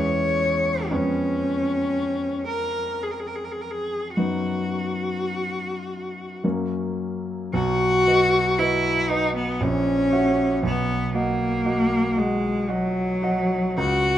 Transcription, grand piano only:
0, 0, Header, 1, 2, 480
1, 0, Start_track
1, 0, Key_signature, 5, "major"
1, 0, Tempo, 1030928
1, 424, Time_signature, 3, 2, 24, 8
1, 903, Tempo, 1075269
1, 1383, Tempo, 1149425
1, 2343, Tempo, 1104972
1, 3303, Tempo, 1030928
1, 5703, Tempo, 1077199
1, 6371, End_track
2, 0, Start_track
2, 0, Title_t, "Grand piano"
2, 0, Program_c, 0, 0
2, 0, Control_c, 0, 64, 127
2, 0, Note_on_c, 0, 40, 52
2, 0, Note_on_c, 0, 56, 46
2, 0, Note_on_c, 0, 61, 47
2, 410, Note_off_c, 0, 61, 0
2, 411, Note_off_c, 0, 40, 0
2, 411, Note_off_c, 0, 56, 0
2, 424, Note_on_c, 0, 61, 46
2, 425, Note_on_c, 0, 41, 54
2, 425, Note_on_c, 0, 59, 44
2, 426, Note_on_c, 0, 56, 46
2, 431, Control_c, 0, 64, 0
2, 506, Control_c, 0, 64, 127
2, 1845, Note_off_c, 0, 41, 0
2, 1845, Note_off_c, 0, 59, 0
2, 1845, Note_off_c, 0, 61, 0
2, 1846, Note_off_c, 0, 56, 0
2, 1864, Note_on_c, 0, 59, 35
2, 1865, Note_on_c, 0, 54, 37
2, 1865, Note_on_c, 0, 63, 37
2, 1866, Note_on_c, 0, 42, 40
2, 1870, Control_c, 0, 64, 0
2, 1938, Control_c, 0, 64, 127
2, 2813, Note_off_c, 0, 59, 0
2, 2814, Note_off_c, 0, 54, 0
2, 2814, Note_off_c, 0, 63, 0
2, 2815, Note_off_c, 0, 42, 0
2, 2832, Note_on_c, 0, 58, 37
2, 2833, Note_on_c, 0, 42, 42
2, 2833, Note_on_c, 0, 61, 35
2, 2834, Note_on_c, 0, 54, 37
2, 2838, Control_c, 0, 64, 0
2, 2916, Control_c, 0, 64, 127
2, 3291, Note_off_c, 0, 42, 0
2, 3291, Note_off_c, 0, 58, 0
2, 3292, Note_off_c, 0, 54, 0
2, 3292, Note_off_c, 0, 61, 0
2, 3308, Note_on_c, 0, 35, 68
2, 3314, Control_c, 0, 64, 0
2, 3376, Control_c, 0, 64, 127
2, 3544, Note_off_c, 0, 35, 0
2, 3554, Note_on_c, 0, 66, 40
2, 3560, Note_on_c, 0, 71, 43
2, 3561, Note_on_c, 0, 75, 47
2, 3775, Note_off_c, 0, 66, 0
2, 3778, Note_off_c, 0, 71, 0
2, 3779, Note_off_c, 0, 75, 0
2, 3799, Note_on_c, 0, 66, 49
2, 3802, Note_on_c, 0, 71, 47
2, 3802, Note_on_c, 0, 75, 52
2, 4016, Note_off_c, 0, 66, 0
2, 4018, Note_off_c, 0, 71, 0
2, 4018, Note_off_c, 0, 75, 0
2, 4034, Note_on_c, 0, 66, 43
2, 4038, Note_on_c, 0, 75, 46
2, 4039, Note_on_c, 0, 71, 41
2, 4252, Note_off_c, 0, 66, 0
2, 4254, Note_off_c, 0, 71, 0
2, 4254, Note_off_c, 0, 75, 0
2, 4274, Note_on_c, 0, 34, 64
2, 4278, Control_c, 0, 64, 0
2, 4353, Control_c, 0, 64, 127
2, 4503, Note_off_c, 0, 34, 0
2, 4511, Note_on_c, 0, 66, 48
2, 4515, Note_on_c, 0, 76, 43
2, 4516, Note_on_c, 0, 78, 50
2, 4731, Note_off_c, 0, 66, 0
2, 4732, Note_off_c, 0, 76, 0
2, 4733, Note_off_c, 0, 78, 0
2, 4750, Note_on_c, 0, 35, 62
2, 4756, Control_c, 0, 64, 0
2, 4845, Control_c, 0, 64, 127
2, 4981, Note_off_c, 0, 35, 0
2, 4988, Note_on_c, 0, 66, 42
2, 4993, Note_on_c, 0, 75, 41
2, 4993, Note_on_c, 0, 78, 47
2, 5209, Note_off_c, 0, 66, 0
2, 5211, Note_off_c, 0, 78, 0
2, 5212, Note_off_c, 0, 75, 0
2, 5228, Note_on_c, 0, 66, 51
2, 5228, Note_on_c, 0, 75, 48
2, 5230, Note_on_c, 0, 78, 52
2, 5448, Note_off_c, 0, 66, 0
2, 5448, Note_off_c, 0, 75, 0
2, 5449, Note_off_c, 0, 78, 0
2, 5466, Note_on_c, 0, 66, 41
2, 5466, Note_on_c, 0, 75, 39
2, 5470, Note_on_c, 0, 78, 45
2, 5687, Note_off_c, 0, 66, 0
2, 5687, Note_off_c, 0, 75, 0
2, 5689, Note_off_c, 0, 78, 0
2, 5707, Note_on_c, 0, 66, 49
2, 5710, Note_on_c, 0, 75, 51
2, 5711, Note_on_c, 0, 78, 55
2, 5932, Note_off_c, 0, 66, 0
2, 5933, Note_off_c, 0, 75, 0
2, 5934, Note_off_c, 0, 78, 0
2, 5948, Note_on_c, 0, 66, 49
2, 5951, Note_on_c, 0, 75, 49
2, 5953, Note_on_c, 0, 78, 54
2, 6176, Note_off_c, 0, 66, 0
2, 6178, Note_off_c, 0, 75, 0
2, 6179, Note_off_c, 0, 78, 0
2, 6193, Note_on_c, 0, 37, 68
2, 6201, Control_c, 0, 64, 0
2, 6273, Control_c, 0, 64, 127
2, 6371, Note_off_c, 0, 37, 0
2, 6371, End_track
0, 0, End_of_file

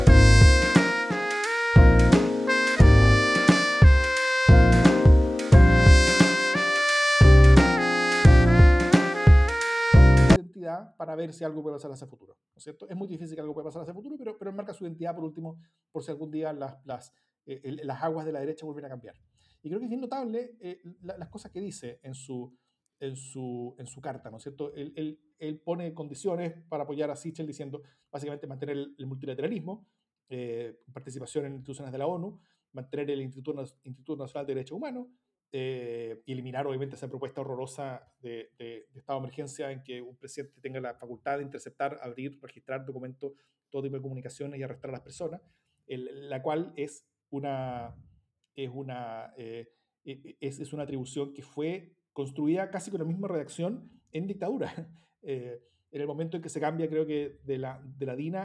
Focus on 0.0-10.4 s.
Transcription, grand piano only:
0, 0, Header, 1, 2, 480
1, 0, Start_track
1, 0, Tempo, 681818
1, 48, Time_signature, 4, 2, 24, 8
1, 7293, End_track
2, 0, Start_track
2, 0, Title_t, "Grand piano"
2, 0, Program_c, 0, 0
2, 46, Note_on_c, 0, 58, 72
2, 52, Note_on_c, 0, 60, 66
2, 59, Note_on_c, 0, 63, 67
2, 65, Note_on_c, 0, 65, 81
2, 905, Note_off_c, 0, 58, 0
2, 908, Note_off_c, 0, 60, 0
2, 911, Note_off_c, 0, 63, 0
2, 914, Note_off_c, 0, 65, 0
2, 1245, Note_on_c, 0, 58, 78
2, 1250, Note_on_c, 0, 60, 71
2, 1256, Note_on_c, 0, 63, 72
2, 1259, Note_on_c, 0, 65, 83
2, 1462, Note_off_c, 0, 58, 0
2, 1464, Note_off_c, 0, 60, 0
2, 1467, Note_off_c, 0, 63, 0
2, 1469, Note_off_c, 0, 65, 0
2, 1481, Note_on_c, 0, 58, 64
2, 1486, Note_on_c, 0, 60, 57
2, 1492, Note_on_c, 0, 63, 58
2, 1499, Note_on_c, 0, 68, 75
2, 1915, Note_off_c, 0, 58, 0
2, 1918, Note_off_c, 0, 60, 0
2, 1921, Note_off_c, 0, 63, 0
2, 1924, Note_off_c, 0, 68, 0
2, 1964, Note_on_c, 0, 58, 76
2, 1970, Note_on_c, 0, 60, 68
2, 1974, Note_on_c, 0, 63, 66
2, 1980, Note_on_c, 0, 67, 81
2, 2824, Note_off_c, 0, 58, 0
2, 2827, Note_off_c, 0, 60, 0
2, 2829, Note_off_c, 0, 63, 0
2, 2831, Note_off_c, 0, 67, 0
2, 3163, Note_on_c, 0, 58, 76
2, 3170, Note_on_c, 0, 60, 69
2, 3176, Note_on_c, 0, 63, 67
2, 3183, Note_on_c, 0, 65, 86
2, 3381, Note_off_c, 0, 58, 0
2, 3384, Note_off_c, 0, 60, 0
2, 3387, Note_off_c, 0, 63, 0
2, 3391, Note_off_c, 0, 65, 0
2, 3400, Note_on_c, 0, 58, 76
2, 3405, Note_on_c, 0, 60, 68
2, 3412, Note_on_c, 0, 63, 74
2, 3418, Note_on_c, 0, 67, 77
2, 3835, Note_off_c, 0, 58, 0
2, 3838, Note_off_c, 0, 60, 0
2, 3841, Note_off_c, 0, 63, 0
2, 3844, Note_off_c, 0, 67, 0
2, 3885, Note_on_c, 0, 55, 74
2, 3890, Note_on_c, 0, 60, 64
2, 3897, Note_on_c, 0, 62, 64
2, 3902, Note_on_c, 0, 65, 80
2, 4744, Note_off_c, 0, 55, 0
2, 4747, Note_off_c, 0, 60, 0
2, 4750, Note_off_c, 0, 62, 0
2, 4753, Note_off_c, 0, 65, 0
2, 5083, Note_on_c, 0, 55, 73
2, 5090, Note_on_c, 0, 60, 70
2, 5096, Note_on_c, 0, 62, 69
2, 5099, Note_on_c, 0, 67, 83
2, 5301, Note_off_c, 0, 55, 0
2, 5305, Note_off_c, 0, 60, 0
2, 5307, Note_off_c, 0, 62, 0
2, 5309, Note_off_c, 0, 67, 0
2, 5321, Note_on_c, 0, 53, 64
2, 5328, Note_on_c, 0, 60, 61
2, 5333, Note_on_c, 0, 62, 56
2, 5339, Note_on_c, 0, 79, 75
2, 5756, Note_off_c, 0, 53, 0
2, 5759, Note_off_c, 0, 60, 0
2, 5761, Note_off_c, 0, 62, 0
2, 5764, Note_off_c, 0, 79, 0
2, 5804, Note_on_c, 0, 53, 72
2, 5810, Note_on_c, 0, 60, 65
2, 5814, Note_on_c, 0, 62, 67
2, 5820, Note_on_c, 0, 65, 78
2, 6664, Note_off_c, 0, 53, 0
2, 6666, Note_off_c, 0, 60, 0
2, 6669, Note_off_c, 0, 62, 0
2, 6672, Note_off_c, 0, 65, 0
2, 6997, Note_on_c, 0, 55, 79
2, 7002, Note_on_c, 0, 60, 67
2, 7007, Note_on_c, 0, 62, 69
2, 7015, Note_on_c, 0, 65, 84
2, 7218, Note_off_c, 0, 55, 0
2, 7221, Note_off_c, 0, 60, 0
2, 7223, Note_off_c, 0, 62, 0
2, 7227, Note_off_c, 0, 65, 0
2, 7241, Note_on_c, 0, 54, 79
2, 7246, Note_on_c, 0, 59, 76
2, 7252, Note_on_c, 0, 61, 77
2, 7257, Note_on_c, 0, 64, 91
2, 7293, Note_off_c, 0, 54, 0
2, 7293, Note_off_c, 0, 59, 0
2, 7293, Note_off_c, 0, 61, 0
2, 7293, Note_off_c, 0, 64, 0
2, 7293, End_track
0, 0, End_of_file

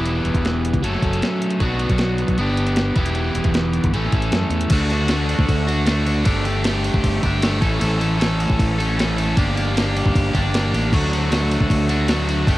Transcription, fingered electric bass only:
0, 0, Header, 1, 2, 480
1, 0, Start_track
1, 0, Key_signature, 2, "major"
1, 0, Tempo, 388098
1, 75, Time_signature, 4, 2, 24, 8
1, 15556, End_track
2, 0, Start_track
2, 0, Title_t, "Fingered electric bass"
2, 0, Program_c, 0, 33
2, 0, Note_on_c, 0, 28, 95
2, 276, Note_off_c, 0, 28, 0
2, 313, Note_on_c, 0, 28, 87
2, 421, Note_off_c, 0, 28, 0
2, 428, Note_on_c, 0, 28, 92
2, 873, Note_off_c, 0, 28, 0
2, 914, Note_on_c, 0, 37, 90
2, 1025, Note_off_c, 0, 37, 0
2, 1036, Note_on_c, 0, 30, 97
2, 1253, Note_off_c, 0, 30, 0
2, 1261, Note_on_c, 0, 30, 84
2, 1488, Note_off_c, 0, 30, 0
2, 1984, Note_on_c, 0, 35, 103
2, 2319, Note_off_c, 0, 35, 0
2, 2350, Note_on_c, 0, 35, 99
2, 2793, Note_off_c, 0, 35, 0
2, 2822, Note_on_c, 0, 35, 85
2, 2937, Note_off_c, 0, 35, 0
2, 2946, Note_on_c, 0, 31, 96
2, 3619, Note_off_c, 0, 31, 0
2, 3658, Note_on_c, 0, 28, 98
2, 4107, Note_off_c, 0, 28, 0
2, 4143, Note_on_c, 0, 28, 89
2, 4257, Note_off_c, 0, 28, 0
2, 4264, Note_on_c, 0, 28, 94
2, 4710, Note_off_c, 0, 28, 0
2, 4753, Note_on_c, 0, 31, 87
2, 4863, Note_off_c, 0, 31, 0
2, 4869, Note_on_c, 0, 33, 98
2, 5088, Note_off_c, 0, 33, 0
2, 5096, Note_on_c, 0, 33, 87
2, 5325, Note_off_c, 0, 33, 0
2, 5336, Note_on_c, 0, 42, 78
2, 5559, Note_off_c, 0, 42, 0
2, 5564, Note_on_c, 0, 40, 85
2, 5793, Note_off_c, 0, 40, 0
2, 5816, Note_on_c, 0, 38, 90
2, 6616, Note_off_c, 0, 38, 0
2, 6660, Note_on_c, 0, 38, 88
2, 6777, Note_off_c, 0, 38, 0
2, 6785, Note_on_c, 0, 38, 88
2, 7702, Note_off_c, 0, 38, 0
2, 7744, Note_on_c, 0, 31, 102
2, 8543, Note_off_c, 0, 31, 0
2, 8578, Note_on_c, 0, 31, 83
2, 8694, Note_off_c, 0, 31, 0
2, 8702, Note_on_c, 0, 31, 89
2, 8931, Note_off_c, 0, 31, 0
2, 8941, Note_on_c, 0, 31, 97
2, 9393, Note_off_c, 0, 31, 0
2, 9420, Note_on_c, 0, 33, 89
2, 9652, Note_off_c, 0, 33, 0
2, 9670, Note_on_c, 0, 33, 98
2, 10467, Note_off_c, 0, 33, 0
2, 10510, Note_on_c, 0, 33, 86
2, 10623, Note_off_c, 0, 33, 0
2, 10630, Note_on_c, 0, 33, 86
2, 11548, Note_off_c, 0, 33, 0
2, 11591, Note_on_c, 0, 31, 105
2, 12388, Note_off_c, 0, 31, 0
2, 12439, Note_on_c, 0, 31, 90
2, 12552, Note_off_c, 0, 31, 0
2, 12564, Note_on_c, 0, 31, 81
2, 12785, Note_off_c, 0, 31, 0
2, 12792, Note_on_c, 0, 31, 90
2, 13240, Note_off_c, 0, 31, 0
2, 13260, Note_on_c, 0, 33, 94
2, 13492, Note_off_c, 0, 33, 0
2, 13509, Note_on_c, 0, 38, 99
2, 14304, Note_off_c, 0, 38, 0
2, 14360, Note_on_c, 0, 38, 92
2, 14466, Note_off_c, 0, 38, 0
2, 14473, Note_on_c, 0, 38, 85
2, 15383, Note_off_c, 0, 38, 0
2, 15428, Note_on_c, 0, 31, 102
2, 15556, Note_off_c, 0, 31, 0
2, 15556, End_track
0, 0, End_of_file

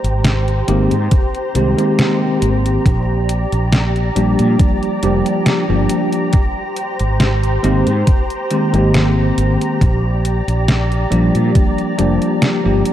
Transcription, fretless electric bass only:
0, 0, Header, 1, 2, 480
1, 0, Start_track
1, 0, Tempo, 869565
1, 1577, Time_signature, 4, 2, 24, 8
1, 7133, End_track
2, 0, Start_track
2, 0, Title_t, "Fretless electric bass"
2, 0, Program_c, 0, 35
2, 21, Note_on_c, 0, 32, 79
2, 335, Note_off_c, 0, 32, 0
2, 376, Note_on_c, 0, 32, 87
2, 476, Note_off_c, 0, 32, 0
2, 504, Note_on_c, 0, 44, 97
2, 591, Note_off_c, 0, 44, 0
2, 856, Note_on_c, 0, 36, 88
2, 956, Note_off_c, 0, 36, 0
2, 1336, Note_on_c, 0, 32, 98
2, 1527, Note_off_c, 0, 32, 0
2, 1577, Note_on_c, 0, 34, 98
2, 1900, Note_off_c, 0, 34, 0
2, 1944, Note_on_c, 0, 34, 80
2, 2257, Note_off_c, 0, 34, 0
2, 2297, Note_on_c, 0, 34, 87
2, 2397, Note_off_c, 0, 34, 0
2, 2425, Note_on_c, 0, 46, 94
2, 2512, Note_off_c, 0, 46, 0
2, 2775, Note_on_c, 0, 29, 81
2, 2876, Note_off_c, 0, 29, 0
2, 3143, Note_on_c, 0, 31, 88
2, 3231, Note_off_c, 0, 31, 0
2, 3864, Note_on_c, 0, 32, 81
2, 4177, Note_off_c, 0, 32, 0
2, 4217, Note_on_c, 0, 32, 84
2, 4316, Note_off_c, 0, 32, 0
2, 4341, Note_on_c, 0, 44, 100
2, 4430, Note_off_c, 0, 44, 0
2, 4821, Note_on_c, 0, 32, 80
2, 5135, Note_off_c, 0, 32, 0
2, 5175, Note_on_c, 0, 32, 87
2, 5275, Note_off_c, 0, 32, 0
2, 5418, Note_on_c, 0, 34, 100
2, 5740, Note_off_c, 0, 34, 0
2, 5782, Note_on_c, 0, 34, 83
2, 6096, Note_off_c, 0, 34, 0
2, 6134, Note_on_c, 0, 34, 85
2, 6235, Note_off_c, 0, 34, 0
2, 6263, Note_on_c, 0, 46, 98
2, 6351, Note_off_c, 0, 46, 0
2, 6619, Note_on_c, 0, 29, 83
2, 6718, Note_off_c, 0, 29, 0
2, 6986, Note_on_c, 0, 31, 89
2, 7072, Note_off_c, 0, 31, 0
2, 7133, End_track
0, 0, End_of_file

